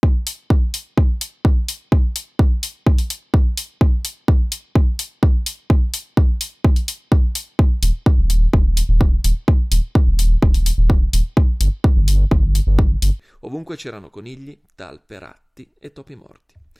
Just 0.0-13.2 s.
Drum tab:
HH |--o---o---o---o-|--o---o--oo---o-|--o---o---o---o-|--o---o--oo---o-|
BD |o---o---o---o---|o---o---o---o---|o---o---o---o---|o---o---o---o---|

HH |--o---o---o---o-|--o---o--oo---o-|--o---o---o---o-|
BD |o---o---o---o---|o---o---o---o---|o---o---o---o---|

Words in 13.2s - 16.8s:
Ovunque c'erano conigli, talpe, ratti e topi morti.